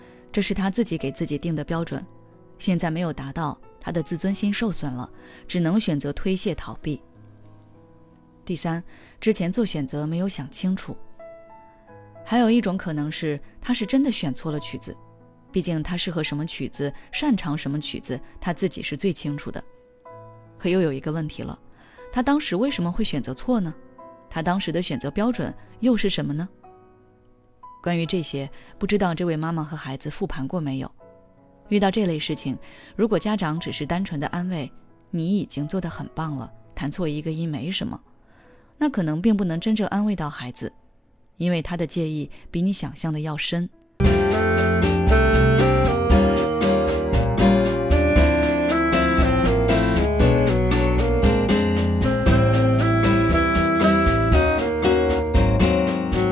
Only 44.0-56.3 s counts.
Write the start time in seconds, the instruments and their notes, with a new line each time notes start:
Already playing: tenor saxophone G3
44.04 upright bass F2, nylon-string guitar F3 A3 D4 G4, kick, cross-stick, snare
44.30 tenor saxophone A3, snare
44.56 snare
44.81 nylon-string guitar A3 D4 G4, kick, cross-stick, snare
45.07 upright bass C2, nylon-string guitar C3, kick, snare
45.11 tenor saxophone A3
45.33 upright bass C2, snare
45.58 nylon-string guitar A3 D4 G4, tenor saxophone C4, cross-stick, snare
45.84 upright bass F2, tenor saxophone A#3, kick, snare
46.09 upright bass D#2, nylon-string guitar D#3 G3 C#4 F4, kick, snare
46.35 snare
46.61 nylon-string guitar G3 C#4 F4, cross-stick, snare
46.87 kick, snare
47.12 upright bass A#1, nylon-string guitar A#2, kick, snare
47.38 upright bass A#1, nylon-string guitar G3 C#4 F4, cross-stick, snare
47.64 snare
47.90 upright bass D#2, tenor saxophone D4, kick, snare
48.16 upright bass D2, nylon-string guitar D3 F3 C4 E4, kick, cross-stick, snare
48.41 snare
48.68 tenor saxophone E4, snare
48.92 nylon-string guitar F3 C4 E4, kick, cross-stick, snare
49.18 upright bass A1, nylon-string guitar A2, kick, snare
49.23 tenor saxophone C4
49.44 upright bass A1, tenor saxophone A#3, snare
49.68 nylon-string guitar F3 C4 E4, cross-stick, snare
49.74 tenor saxophone A3
49.95 upright bass D2, tenor saxophone G#3, kick, snare
50.19 upright bass B1, nylon-string guitar B3 D4 A4 C#5, kick, snare
50.46 tenor saxophone F#3, snare
50.71 nylon-string guitar D4 A4 C#5, cross-stick, snare
50.97 tenor saxophone A#3, kick, snare
51.22 upright bass A#1, nylon-string guitar A#2 G#3 C4 D4, kick, snare
51.49 upright bass F2, nylon-string guitar G#3 C4 D4, cross-stick, snare
51.75 snare
52.00 upright bass A#1, tenor saxophone C4, kick, snare
52.25 upright bass A1, nylon-string guitar A2 G3 C4 E4, kick, cross-stick, snare
52.30 tenor saxophone C4
52.52 snare
52.78 tenor saxophone E4, snare
53.03 nylon-string guitar G3 C4 E4, kick, cross-stick, snare
53.29 upright bass E2, nylon-string guitar E3, kick, snare
53.34 tenor saxophone E4
53.54 upright bass E2, snare
53.80 nylon-string guitar G3 C4 E4, tenor saxophone E4, cross-stick, snare
54.05 upright bass A1, kick, snare
54.31 upright bass D#2, nylon-string guitar D#3 A#3 C#4 F#4, tenor saxophone D#4, kick, snare
54.57 tenor saxophone A#3, snare
54.82 nylon-string guitar A#3 C#4 F#4, cross-stick, snare
55.09 kick, snare
55.34 upright bass G#1, nylon-string guitar G#2 F#3 A#3 C4, kick, snare
55.59 upright bass D#2, nylon-string guitar F#3 A#3 C4, cross-stick, snare
55.86 snare
56.11 upright bass G#1, tenor saxophone F#3, kick, snare